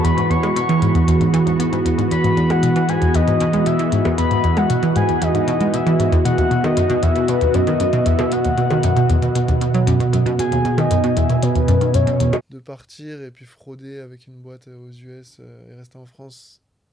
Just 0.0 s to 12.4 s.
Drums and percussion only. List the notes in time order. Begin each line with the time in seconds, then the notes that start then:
0.05 closed hi-hat
0.18 closed hi-hat
0.31 closed hi-hat
0.43 closed hi-hat, percussion blips
0.56 closed hi-hat
0.69 closed hi-hat
0.82 closed hi-hat
0.95 closed hi-hat
1.08 closed hi-hat
1.21 closed hi-hat
1.34 closed hi-hat
1.47 closed hi-hat
1.60 closed hi-hat
1.73 closed hi-hat
1.86 closed hi-hat
1.99 closed hi-hat
2.11 closed hi-hat
2.24 closed hi-hat
2.37 closed hi-hat
2.50 closed hi-hat, percussion blips
2.63 closed hi-hat
2.76 closed hi-hat
2.89 closed hi-hat
3.02 closed hi-hat
3.14 closed hi-hat
3.28 closed hi-hat
3.40 closed hi-hat
3.53 closed hi-hat
3.66 closed hi-hat
3.79 closed hi-hat
3.92 closed hi-hat
4.05 closed hi-hat, percussion blips
4.18 closed hi-hat
4.31 closed hi-hat
4.44 closed hi-hat
4.57 closed hi-hat, percussion blips
4.70 closed hi-hat
4.83 closed hi-hat
4.96 closed hi-hat
5.09 closed hi-hat
5.22 closed hi-hat
5.35 closed hi-hat
5.48 closed hi-hat
5.61 closed hi-hat
5.74 closed hi-hat
5.87 closed hi-hat
6.00 closed hi-hat
6.12 closed hi-hat
6.25 closed hi-hat
6.38 closed hi-hat
6.51 closed hi-hat
6.64 closed hi-hat, percussion blips
6.77 closed hi-hat
6.90 closed hi-hat
7.03 closed hi-hat
7.16 closed hi-hat
7.28 closed hi-hat
7.41 closed hi-hat
7.54 closed hi-hat
7.67 closed hi-hat
7.80 closed hi-hat
7.93 closed hi-hat
8.06 closed hi-hat
8.19 closed hi-hat, percussion blips
8.32 closed hi-hat
8.45 closed hi-hat
8.58 closed hi-hat
8.71 closed hi-hat, percussion blips
8.83 closed hi-hat
8.97 closed hi-hat
9.10 closed hi-hat
9.22 closed hi-hat
9.35 closed hi-hat
9.48 closed hi-hat
9.61 closed hi-hat
9.75 closed hi-hat
9.87 closed hi-hat
10.00 closed hi-hat
10.13 closed hi-hat
10.26 closed hi-hat
10.39 closed hi-hat
10.52 closed hi-hat
10.65 closed hi-hat
10.78 closed hi-hat, percussion blips
10.91 closed hi-hat
11.04 closed hi-hat
11.17 closed hi-hat
11.30 closed hi-hat
11.43 closed hi-hat
11.56 closed hi-hat
11.68 closed hi-hat
11.81 closed hi-hat
11.94 closed hi-hat
12.07 closed hi-hat
12.20 closed hi-hat
12.33 closed hi-hat, percussion blips